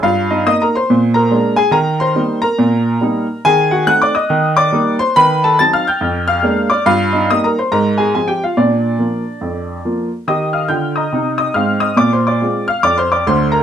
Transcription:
X:1
M:4/4
L:1/8
Q:"Swing" 1/4=141
K:Eb
V:1 name="Upright piano"
[Ff] [Ee] (3[ee'] [Bb] [cc']- [cc'] [Bb]2 [Aa] | [Bb] [cc']2 [Bb]4- [Bb] | [Aa] [_G_g] (3[g_g'] [dd'] [ee']- [ee'] [dd']2 [cc'] | [_c_c'] [=A=a] (3[a=a'] [ff'] [gg']- [gg'] [ff']2 [dd'] |
[Ff] [Ee] (3[ee'] [Bb] [cc'] [Bb] [Aa] (3[Aa] [Gg] [Ff] | [Dd]6- [Dd] z | [ee'] [ff'] [gg'] [ebe']2 [ee'] [ff'] [ee'] | (3[dd'] [cc'] [dd']- [dd'] [ff'] (3[dd'] [cc'] [dd'] [cc'] [Bb] |]
V:2 name="Upright piano" clef=bass
G,,2 [B,E]2 B,,2 [A,B,D]2 | E,2 [G,B,E]2 B,,2 [G,B,E]2 | E,2 [=A,CE]2 E,2 [G,B,E]2 | E,2 [_G,CE]2 F,,2 [A,B,D]2 |
G,,2 [G,B,E]2 A,,2 [F,CF]2 | B,,2 [F,B,F]2 F,,2 [F,B,F]2 | [E,G]2 [D,F]2 [C,E]2 [A,,C]2 | B,,2 [A,CF]2 F,,2 [D,,D,]2 |]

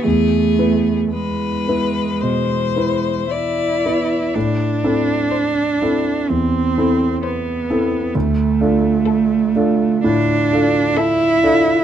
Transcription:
X:1
M:4/4
L:1/8
Q:1/4=62
K:Am
V:1 name="Violin"
^G2 B2 c2 d2 | z2 c2 z2 c2 | z2 A2 z2 A2 |]
V:2 name="Grand piano"
E,, [B,EB]2 [B,EB] B,, [B,EB]2 [B,EB] | A,, [CEA]2 [CEA] E,, [CEA]2 [CEA] | D,, [DFA]2 [DFA] A,, [DFA]2 [DFA] |]
V:3 name="Cello"
A,2 ^G,4 E2 | D4 C2 B,2 | A,4 D2 E2 |]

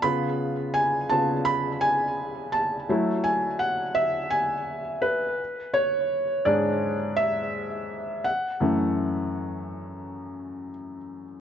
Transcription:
X:1
M:4/4
L:1/8
Q:1/4=84
K:F#m
V:1 name="Felt piano"
b2 g a b g2 a- | a g f e g2 B2 | c2 d2 e3 f- | f6 z2 |]
V:2 name="Felt piano"
[C,B,^E]3 [C,B,E] z4 | [F,A,E] z6 z | z2 [G,,G,D] z4 z | [F,,E,A,]8 |]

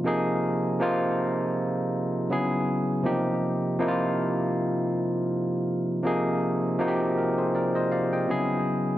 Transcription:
X:1
M:4/4
L:1/16
Q:"Swing 16ths" 1/4=80
K:Fdor
V:1 name="Tine electric piano"
z16 | z16 | z6 [GB] [Ac] [Bd] [ce] [df] [eg]2 z3 |]
V:2 name="Tine electric piano"
[C,F,B,EA]4 [C,F,B,EF]8 [_D,^F,=B,=E^G]4 | [C,F,B,EG]4 [C,F,B,E_F=F]8 z4 | [C,F,B,EA]4 [C,F,B,E_G=G]8 [_D,^F,=B,=E^G]4 |]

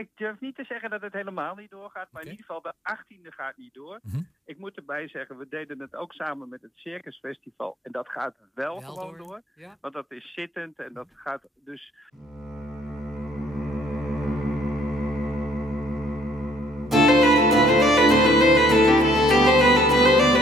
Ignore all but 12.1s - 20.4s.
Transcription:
X:1
M:4/4
L:1/16
Q:"Swing" 1/4=202
K:Ddor
V:1 name="Fiddle"
z16 | z16 | z16 | z16 |
A2 c2 B3/2 B/2 A2 B2 c2 d2 B2 | c2 B2 c2 B2 A2 G2 A4 | G2 c2 B2 A2 B2 c2 d2 B2 |]
V:2 name="Steel-string acoustic guitar"
z16 | z16 | z16 | z16 |
[D,,A,,D,A,DF]2 [D,A,DF]2 [D,A,DF]2 [D,A,DF]2 [D,,A,,D,A,DF]2 [D,A,DF]2 [D,A,DF]2 [D,A,DF]2 | [A,,E,A,CE]2 [A,CE]2 [E,A,CE]2 [A,CE]2 [A,,E,A,CE]2 [A,CE]2 [E,A,CE]2 [A,CE]2 | [E,G,B,G]2 [B,G]2 [E,G,B,G]2 [G,B,G]2 [E,G,B,G]2 [G,B,G]2 [E,G,B,G]2 [G,B,G]2 |]
V:3 name="Cello" clef=bass
D,,16- | D,,16- | D,,16- | D,,16 |
D,,16- | D,,16- | D,,16 |]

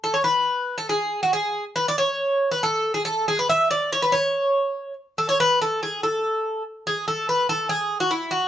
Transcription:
X:1
M:2/4
L:1/16
Q:1/4=141
K:A
V:1 name="Bouzouki"
A c B4- B A | G3 F G3 z | B d c4- c B | A3 G A2 G B |
e2 d2 c B c2- | c6 z2 | A c B2 A2 G2 | A6 z2 |
G2 A2 B2 A2 | G3 F E2 F2 |]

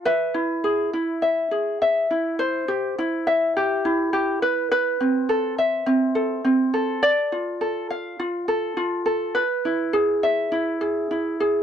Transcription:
X:1
M:4/4
L:1/8
Q:"Swing 16ths" 1/4=103
K:Ephr
V:1 name="Ukulele"
[Be] E ^G E e G e E | c G E e G E G B | B C A e C A C A | d F A f F A F A |
B E ^G e E G E G |]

